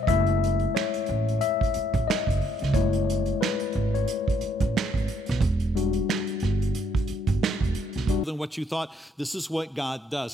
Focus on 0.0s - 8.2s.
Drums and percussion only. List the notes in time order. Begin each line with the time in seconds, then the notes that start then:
0.07 kick, closed hi-hat
0.26 closed hi-hat
0.44 closed hi-hat
0.60 closed hi-hat
0.76 finger snap, snare
0.94 closed hi-hat
1.06 closed hi-hat
1.28 closed hi-hat
1.41 closed hi-hat
1.61 kick, closed hi-hat
1.74 closed hi-hat
1.94 kick, closed hi-hat
2.10 finger snap, snare
2.27 kick, closed hi-hat
2.41 open hi-hat
2.59 snare, closed hi-hat
2.74 kick, closed hi-hat
2.93 closed hi-hat
3.10 closed hi-hat
3.26 closed hi-hat
3.42 finger snap, snare
3.60 closed hi-hat
3.72 closed hi-hat
3.95 closed hi-hat
4.08 closed hi-hat
4.28 kick, closed hi-hat
4.41 closed hi-hat
4.60 kick, closed hi-hat
4.77 finger snap, snare
4.94 kick, closed hi-hat
5.08 closed hi-hat
5.26 snare, closed hi-hat
5.41 kick, closed hi-hat
5.60 closed hi-hat
5.77 closed hi-hat
5.93 closed hi-hat
6.09 finger snap, snare
6.27 closed hi-hat
6.40 snare, closed hi-hat
6.62 closed hi-hat
6.75 closed hi-hat
6.95 kick, closed hi-hat
7.07 closed hi-hat
7.27 kick, closed hi-hat
7.43 finger snap, snare
7.61 kick, closed hi-hat
7.75 closed hi-hat
7.93 snare, closed hi-hat
8.07 kick, closed hi-hat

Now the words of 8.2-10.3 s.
than what you thought. This is what God does.